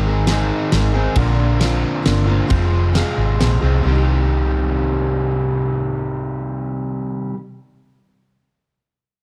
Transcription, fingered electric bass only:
Already playing: G#1
0.73 G#1
1.16 A#1
2.06 G1
2.51 F1
3.18 G#1
3.41 A#1
3.63 C2
3.85 C2

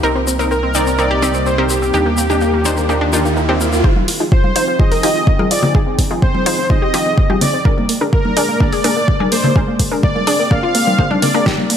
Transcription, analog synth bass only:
0.03 C2
1.94 D#2
4.08 F1
4.56 F1
4.68 F1
5.03 F1
5.51 F1
6.94 G#1
7.89 A#1
8.49 A#1
8.84 A#1
9.32 A#1
9.79 C2
10.39 A#1
10.75 D2
11.22 G#1
11.70 D#2

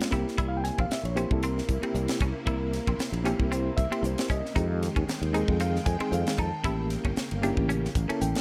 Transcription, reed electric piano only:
Already playing: G#3 C#4 F4
0.11 A#3 C4 E4 G4
0.48 F5
0.57 G5
0.64 G#5
0.80 F5
0.92 E5
1.05 C#5
1.15 A#3 C4 E4 G4 C5
1.33 A4
1.44 A#4
1.81 A#3 C4 E4 G4
2.46 A#3 C4 E4 A#4
3.24 A#3 C4 E4 G4
3.54 C5
3.77 E5
3.90 A#3 C4 E4 G4
4.06 C5
4.31 D#5
4.54 G#3 C4 D#4 G4
5.33 G#3 C4 D#4 G#4
5.61 F5
5.86 G#5
5.99 G#3 C4 D#4 G#4
6.14 F5
6.39 A5
6.63 A#3 C#4 E4 G4
7.42 A#3 C#4 E4 G4
8.08 A#3 C#4 E4 A4
8.22 G5

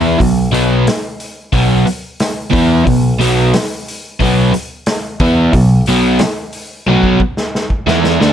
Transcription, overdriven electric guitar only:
Already playing: E3 B3 E4
0.19 B2 F#3
0.52 B2 F#3 B3
1.52 B2 F#3 B3
1.87 muted overdriven electric guitar stroke
2.51 E3 B3 E4
2.85 B2 F#3
3.19 B2 F#3 B3
4.20 B2 F#3 B3
4.53 muted overdriven electric guitar stroke
5.20 E3 B3 E4
5.53 B2 F#3
5.88 B2 F#3 B3
6.87 B2 F#3 B3
7.22 muted overdriven electric guitar stroke
7.87 E3 B3 E4
8.21 D3 A3 D4

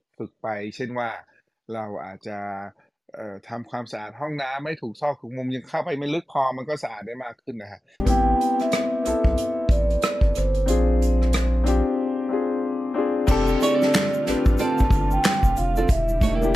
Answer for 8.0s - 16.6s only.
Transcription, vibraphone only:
8.09 G5
8.61 E5
9.06 E5
9.71 D5
10.37 C5
13.62 D5
14.60 A5
15.13 G5
15.57 F5
15.90 E5

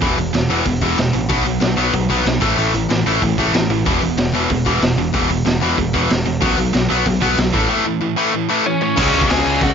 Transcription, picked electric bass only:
0.02 E1
0.18 E1
0.34 E1
0.49 E1
0.66 E1
0.81 E1
0.97 E1
1.14 A1
1.30 B1
1.46 B1
1.61 B1
1.77 B1
1.94 B1
2.10 B1
2.26 B1
2.42 A1
2.58 A1
2.74 A1
2.89 A1
3.05 A1
3.22 A1
3.38 A1
3.53 A1
3.69 A1
3.86 E1
4.01 E1
4.18 E1
4.33 E1
4.50 E1
4.66 E1
4.81 E1
4.96 E1
5.14 E1
5.29 E1
5.45 E1
5.61 E1
5.78 E1
5.94 E1
6.10 E1
6.26 E1
6.42 B1
6.58 B1
6.74 B1
6.91 B1
7.06 B1
7.22 B1
7.38 B1
7.54 A1
8.98 C#2
9.14 C#2
9.30 C#2
9.46 C#2
9.61 C#2

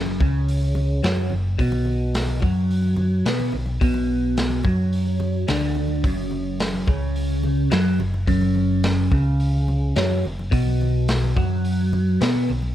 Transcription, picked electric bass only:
Already playing: F#1
0.21 C#2
1.04 F#2
1.31 F#1
1.59 B1
2.43 F#2
3.26 B2
3.53 B1
3.81 B1
4.64 F#2
5.49 D2
6.04 F#1
6.87 C#2
7.73 F#2
8.00 F#1
8.28 F#1
9.12 C#2
9.97 F#2
10.25 F#1
10.52 B1
11.36 F#2
12.22 B2
12.50 B1

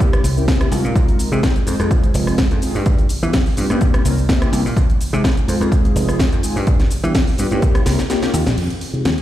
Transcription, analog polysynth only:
Already playing: A#3 C4 C#4 E4 G4
0.36 A#3 C4 C#4 E4 G4
0.60 A#3 C4 C#4 E4 G4
0.71 G#3 C4 D#4 F4 A#4
1.32 G#3 C4 D#4 F4 G#4
1.66 G#3 C4 D#4 F4 C5
1.79 G#3 C4 D#4 F4 G#4
2.62 G#3 C4 D#4 F4 G#4
3.22 G3 B3 D4 F4 G4
3.57 G3 B3 D4 F4 G4
3.70 A#3 C4 C#4 E4 G4
4.05 A#3 C4 C#4 E4 A#4
4.28 A#3 C4 C#4 E4 G4
4.52 A#3 C4 C#4 E4 G4
5.13 G#3 C4 D#4 F4 G#4
5.48 G#3 C4 D#4 F4 C5
5.60 G#3 C4 D#4 F4 G#4
6.43 G#3 C4 D#4 F4 G#4
7.03 G3 B3 D4 F4 G4
7.38 G3 B3 D4 F4 G4
7.51 A#3 C4 C#4 E4 G4
7.86 A#3 C4 C#4 E4 A#4
8.09 A#3 C#4 D#4 F4 G4
8.33 A#3 C#4 D#4 F4 G4
8.94 G#3 C4 D#4 F4 G#4

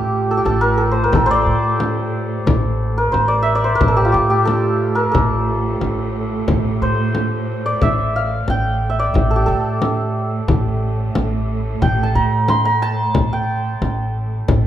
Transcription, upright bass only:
Already playing: A1
0.45 A1
1.12 A1
1.46 A2
2.46 A1
3.13 A1
3.80 A1
4.14 A2
5.14 A1
5.82 A1
6.48 A1
6.82 A2
7.81 A1
8.48 A1
9.14 A1
9.48 A2
10.48 A1
11.15 A1
11.82 A1
12.15 A2
13.15 A1
13.82 A1
14.49 A1

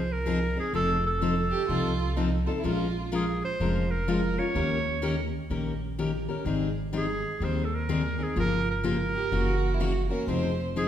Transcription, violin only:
1.51 G4
1.69 F4
2.17 D#4
2.46 F4
2.59 E4
2.65 F4
9.15 G4
9.34 F#4
9.74 E4
9.82 F#4
10.10 A#4
10.29 C5

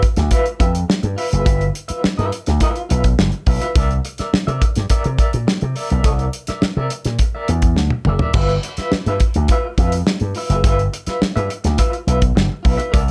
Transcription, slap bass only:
0.17 D2
0.60 F2
1.03 G2
1.33 F#1
1.46 G1
1.90 muted slap bass stroke
2.04 muted slap bass stroke
2.19 G2
2.48 D2
2.91 B1
3.19 G1
3.47 B1
3.75 C2
4.20 muted slap bass stroke
4.33 muted slap bass stroke
4.48 C3
4.77 G2
4.90 muted slap bass stroke
5.06 C3
5.34 A#2
5.62 C3
5.91 B1
6.04 C2
6.49 muted slap bass stroke
6.63 muted slap bass stroke
6.77 C3
7.05 A#2
7.49 E2
7.77 D2
8.06 F#1
8.34 G1
8.78 muted slap bass stroke
8.92 muted slap bass stroke
9.06 G2
9.36 D2
9.78 F2
10.21 G2
10.50 F#1
10.64 G1
11.07 muted slap bass stroke
11.22 muted slap bass stroke
11.36 G2
11.64 D2
12.07 B1
12.36 G1
12.65 B1
12.94 C2

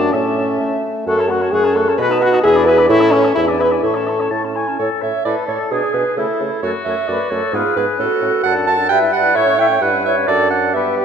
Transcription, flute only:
Already playing: A5
0.13 A5
1.08 C#6
1.20 A5
1.30 C#6
1.41 A5
1.53 C#6
1.63 A5
1.75 C#6
1.88 A5
1.98 B5
2.10 A5
2.21 B5
2.33 A5
2.45 G#5
2.55 B5
2.65 G#5
2.77 B5
2.88 C#6
3.00 A5
3.11 C#6
3.22 A5
3.35 B5
3.47 G#5
3.59 B5
3.71 G#5
3.84 C#6
3.96 A5
4.09 C#6
4.21 A5
4.33 C#6
4.44 A5
4.55 C#6
4.67 A5
4.78 A4
5.01 C#5
5.24 B4
5.47 A4
5.71 D4
5.94 G#4
6.17 E4
6.63 A4
6.87 C#5
7.09 B4
7.31 A4
7.54 F4
7.77 G#4
8.01 F#4
8.46 D5
8.68 F#5
8.91 E5
9.13 D5
9.36 C#5
9.59 E5
9.82 D5
10.05 C#5
10.28 A4
10.51 D5
10.75 B4
10.98 G4

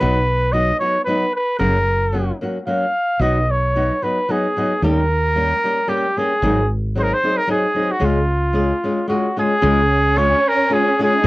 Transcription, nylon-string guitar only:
0.00 B2 F#3 B3 D#4 F#4
0.53 F#3 B3 D#4 F#4
0.80 F#3 B3 D#4 F#4
1.07 F#3 B3 D#4 F#4
1.59 F#2 C#3 F#3 A#3 C#4 F#4
2.12 F#3 A#3 C#4 F#4
2.41 F#3 A#3 C#4 F#4
2.66 F#3 A#3 C#4 F#4
3.20 B2 F#3 B3 D#4 F#4
3.76 F#3 B3 D#4 F#4
4.02 F#3 B3 D#4 F#4
4.29 F#3 B3 D#4 F#4
4.57 F#3 B3 D#4 F#4
4.83 D#3 G3 A#3 C#4 G4
5.36 G3 A#3 C#4 G4
5.64 G3 A#3 C#4 G4
5.88 G3 A#3 C#4 G4
6.17 G3 A#3 C#4 G4
6.43 G#2 D#3 F#3 C4 D#4 G#4
6.95 F#3 C4 D#4 G#4
7.23 F#3 C4 D#4 G#4
7.47 F#3 C4 D#4 G#4
7.75 F#3 C4 D#4 G#4
8.00 C#3 G#3 C#4 F4 G#4
8.53 G#3 C#4 F4 G#4
8.84 G#3 C#4 F4 G#4
9.07 G#3 C#4 F4 G#4
9.37 G#3 C#4 F4 G#4
9.62 C#3 G#3 C#4 F4 G#4
10.16 G#3 C#4 F4 G#4
10.69 G#3 C#4 F4 G#4
10.99 G#3 C#4 F4 G#4

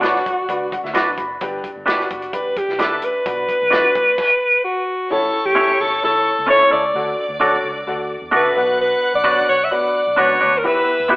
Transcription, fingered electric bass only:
Already playing: B1
0.26 A1
0.49 C#2
0.84 D2
0.95 B1
1.18 F#1
1.41 G1
1.76 G1
2.11 F#1
2.33 A1
2.68 B1
2.80 G1
3.03 A1
3.26 B1
3.62 B1
3.96 A1
5.11 A1
5.45 A1
5.80 G1
6.04 B1
6.39 C#2
6.49 A1
6.72 C#2
6.94 D2
7.29 D2
7.64 C#2
7.87 D2
8.22 E2
8.33 C#2
8.57 B1
9.14 B1
9.49 B1
9.72 A1
10.07 B1
10.19 C#2
10.42 D2
10.65 E2
11.00 E2

